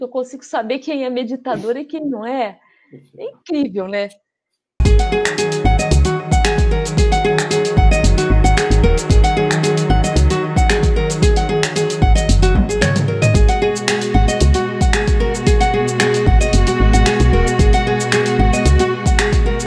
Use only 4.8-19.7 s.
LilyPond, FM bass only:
\new Staff \with { instrumentName = "FM bass" } { \clef bass \time 4/4 \key gis \minor \tempo 4 = 113 gis,,16 r4 r16 gis,,16 r16 cis,16 r4. r16 | r4. gis,,16 r16 fis,,16 r16 gis,,16 gis,,16 r16 gis,,16 dis,,16 r16 | gis,,16 r4 r16 gis,,16 r16 cis,16 r4. r16 | r4. gis,,16 r16 fis,,8 gis,,8 gis,4 |
gis,,16 r4 r16 gis,,16 r16 cis,16 r4. r16 | r4. gis,,16 r16 fis,,16 r16 gis,,16 gis,,16 r16 b,,16 dis,,16 r16 | gis,,16 r4 r16 gis,,16 r16 cis,16 r4. r16 | }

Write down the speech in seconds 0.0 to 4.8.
eu consigo saber quem é meditador e quem não é. É incrível, né?